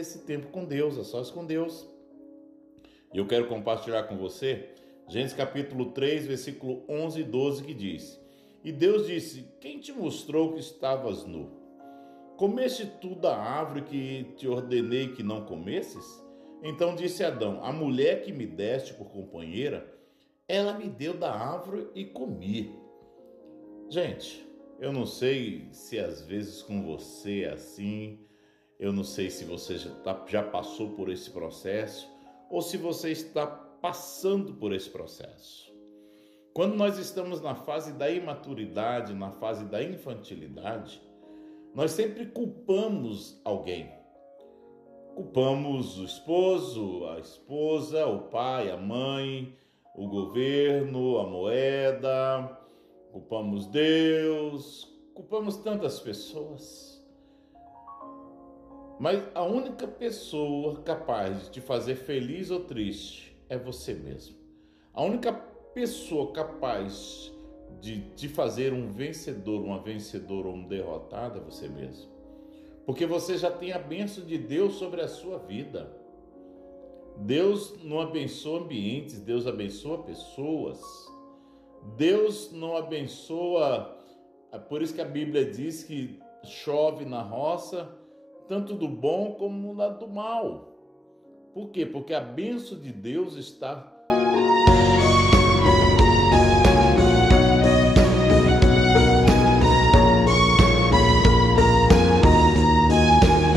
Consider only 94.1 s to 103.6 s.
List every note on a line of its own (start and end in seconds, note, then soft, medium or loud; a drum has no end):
94.10 94.30 D#2 medium
94.10 94.30 D#3 medium
94.10 94.34 A#3 medium
94.10 94.34 F4 medium
94.10 94.34 F#4 medium
94.10 94.69 A#4 medium
94.10 94.67 C#5 medium
94.10 94.69 D#5 loud
94.10 94.69 F#5 medium
94.10 94.32 G#5 medium
94.34 94.63 A#3 medium
94.34 94.63 F4 medium
94.34 94.63 F#4 medium
94.34 94.63 G#4 medium
94.34 95.01 A#5 medium
94.67 95.29 F#1 loud
94.67 94.96 A#3 medium
94.67 94.96 F4 medium
94.67 94.96 F#4 medium
94.67 94.96 C#5 loud
94.67 kick loud
94.67 crash loud
95.00 95.29 A#3 medium
95.00 95.29 F4 medium
95.00 95.29 F#4 medium
95.00 95.29 D#5 medium
95.00 95.62 C#6 loud
95.00 hi-hat pedal medium
95.00 open hi-hat medium
95.33 95.95 F#1 medium
95.33 95.62 A#3 medium
95.33 95.62 F4 medium
95.33 95.62 F#4 medium
95.33 95.62 C#5 medium
95.33 kick loud
95.33 snare loud
95.33 hi-hat pedal medium
95.33 open hi-hat loud
95.33 tambourine medium
95.65 95.95 A#3 medium
95.65 95.95 F4 medium
95.65 95.95 F#4 medium
95.65 95.95 C#5 medium
95.65 95.99 B5 loud
95.65 floor tom medium
95.65 hi-hat pedal medium
95.65 open hi-hat medium
95.82 floor tom medium
95.99 96.61 F#1 medium
95.99 96.28 A#3 medium
95.99 96.28 F4 medium
95.99 96.28 F#4 medium
95.99 96.28 G#4 medium
95.99 96.30 A#5 loud
95.99 kick loud
95.99 hi-hat pedal medium
95.99 open hi-hat medium
96.31 96.61 A#3 medium
96.31 96.61 F4 medium
96.31 96.61 F#4 medium
96.31 96.61 D#5 medium
96.31 96.98 G#5 loud
96.31 floor tom medium
96.31 hi-hat pedal medium
96.31 open hi-hat medium
96.64 96.95 C#2 loud
96.64 96.94 A#3 loud
96.64 96.94 F4 medium
96.64 96.94 F#4 medium
96.64 96.94 C#5 medium
96.64 kick loud
96.64 snare loud
96.64 hi-hat pedal medium
96.64 open hi-hat loud
96.64 tambourine medium
96.81 snare soft
96.97 97.28 A#1 medium
96.97 97.27 A#3 medium
96.97 97.27 F4 medium
96.97 97.27 F#4 medium
96.97 97.27 C#5 medium
96.97 97.60 F#5 medium
96.97 floor tom medium
96.97 hi-hat pedal medium
96.97 open hi-hat medium
97.30 97.92 B1 loud
97.30 98.25 B2 medium
97.30 97.60 B3 medium
97.30 97.60 D#4 medium
97.30 97.60 F#4 medium
97.30 97.60 C#5 loud
97.30 kick loud
97.30 hi-hat pedal medium
97.30 open hi-hat medium
97.63 97.93 B3 medium
97.63 97.93 D#4 medium
97.63 97.93 F#4 medium
97.63 97.93 C#5 medium
97.63 97.95 D#5 medium
97.63 hi-hat pedal medium
97.63 open hi-hat medium
97.96 98.58 B1 loud
97.96 98.26 B3 medium
97.96 98.26 D#4 medium
97.96 98.26 F#4 medium
97.96 98.26 C#5 medium
97.96 98.03 D#5 medium
97.96 kick loud
97.96 snare loud
97.96 hi-hat pedal medium
97.96 open hi-hat loud
97.96 tambourine medium
98.03 98.10 C#5 medium
98.11 98.46 D#5 medium
98.29 98.58 B3 medium
98.29 98.58 D#4 medium
98.29 98.58 F#4 medium
98.29 98.58 G#4 medium
98.29 floor tom medium
98.29 hi-hat pedal medium
98.29 open hi-hat medium
98.46 98.61 F#5 medium
98.46 floor tom medium
98.62 99.90 B1 loud
98.62 98.91 B3 medium
98.62 98.91 D#4 medium
98.62 98.91 F#4 medium
98.62 98.91 C#5 medium
98.62 99.24 F#5 loud
98.62 kick loud
98.62 hi-hat pedal medium
98.62 open hi-hat medium
98.95 99.24 B3 medium
98.95 99.24 D#4 medium
98.95 99.24 F#4 medium
98.95 99.24 A#4 loud
98.95 floor tom medium
98.95 hi-hat pedal medium
98.95 open hi-hat medium
99.27 99.57 B3 loud
99.27 99.57 D#4 medium
99.27 99.57 F#4 medium
99.27 99.57 D#5 loud
99.27 99.61 G#5 medium
99.27 kick loud
99.27 snare loud
99.27 hi-hat pedal medium
99.27 open hi-hat medium
99.27 tambourine medium
99.45 snare soft
99.60 99.90 B3 medium
99.60 99.90 D#4 medium
99.60 99.90 F#4 medium
99.60 99.90 B4 medium
99.60 100.23 A#5 loud
99.60 floor tom medium
99.60 hi-hat pedal medium
99.60 open hi-hat medium
99.93 100.55 A#1 loud
99.93 100.88 A#2 medium
99.93 100.23 A#3 medium
99.93 100.23 F4 medium
99.93 100.23 G#4 medium
99.93 100.23 C#5 loud
99.93 kick loud
99.93 hi-hat pedal medium
99.93 open hi-hat loud
100.26 100.56 A#3 medium
100.26 100.56 F4 medium
100.26 100.56 G#4 medium
100.26 100.56 C#5 medium
100.26 100.89 C#6 loud
100.26 hi-hat pedal medium
100.26 open hi-hat medium
100.59 101.21 A#1 medium
100.59 100.89 A#3 medium
100.59 100.89 F4 medium
100.59 100.89 G#4 medium
100.59 100.89 C#5 medium
100.59 kick loud
100.59 snare loud
100.59 hi-hat pedal medium
100.59 open hi-hat medium
100.59 tambourine medium
100.92 101.21 A#3 medium
100.92 101.21 F4 medium
100.92 101.21 G#4 medium
100.92 101.21 C#5 medium
100.92 101.54 B5 loud
100.92 floor tom medium
100.92 hi-hat pedal medium
100.92 open hi-hat medium
101.09 floor tom medium
101.24 101.87 A#1 loud
101.24 101.54 A#3 medium
101.24 101.54 F4 medium
101.24 101.54 G#4 medium
101.24 101.54 A#4 medium
101.24 kick loud
101.24 hi-hat pedal medium
101.24 open hi-hat medium
101.57 101.87 A#3 medium
101.57 101.87 F4 medium
101.57 101.87 G#4 medium
101.57 101.87 A#4 loud
101.57 101.91 A#5 medium
101.57 floor tom medium
101.57 hi-hat pedal medium
101.57 open hi-hat medium
101.90 102.21 F2 loud
101.90 102.20 A#3 loud
101.90 102.20 F4 medium
101.90 102.20 G#4 medium
101.90 102.20 A#4 loud
101.90 102.22 G#5 medium
101.90 kick loud
101.90 snare loud
101.90 hi-hat pedal medium
101.90 open hi-hat loud
101.90 tambourine medium
102.23 102.54 D#2 medium
102.23 103.19 D#3 medium
102.23 102.82 A#3 medium
102.23 102.82 F4 medium
102.23 102.82 F#4 medium
102.23 102.83 D#5 medium
102.23 102.55 A#5 medium
102.23 kick loud
102.23 floor tom medium
102.23 hi-hat pedal medium
102.23 open hi-hat medium
102.56 103.18 D#2 loud
102.56 102.88 A#5 medium
102.56 hi-hat pedal medium
102.56 open hi-hat medium
102.89 103.19 A#3 medium
102.89 103.19 F4 medium
102.89 103.19 F#4 medium
102.89 103.19 D#5 medium
102.89 103.52 G#5 loud
102.89 hi-hat pedal medium
102.89 open hi-hat medium
103.22 103.57 D#2 loud
103.22 103.52 A#3 medium
103.22 103.52 F4 medium
103.22 103.52 F#4 medium
103.22 103.52 A#4 medium
103.22 kick loud
103.22 snare loud
103.22 hi-hat pedal medium
103.22 open hi-hat medium
103.22 tambourine medium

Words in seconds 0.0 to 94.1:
esse tempo com Deus, a sós com Deus. E eu quero compartilhar com você Gênesis capítulo 3, versículo 11 e 12, que diz: e Deus disse: Quem te mostrou que estavas nu? Comeste tu da árvore que te ordenei que não comesses? Então disse Adão: A mulher que me deste por companheira, ela me deu da árvore e comi. Gente, eu não sei se às vezes com você é assim, eu não sei se você já, tá, já passou por esse processo ou se você está passando por esse processo. Quando nós estamos na fase da imaturidade, na fase da infantilidade, nós sempre culpamos alguém. Culpamos o esposo, a esposa, o pai, a mãe, o governo, a moeda, culpamos Deus, culpamos tantas pessoas. Mas a única pessoa capaz de te fazer feliz ou triste é você mesmo. A única pessoa capaz de te fazer um vencedor, uma vencedora ou um derrotado é você mesmo. Porque você já tem a bênção de Deus sobre a sua vida. Deus não abençoa ambientes, Deus abençoa pessoas. Deus não abençoa, é por isso que a Bíblia diz que chove na roça, tanto do bom como do mal. Por quê? Porque a bênção de Deus está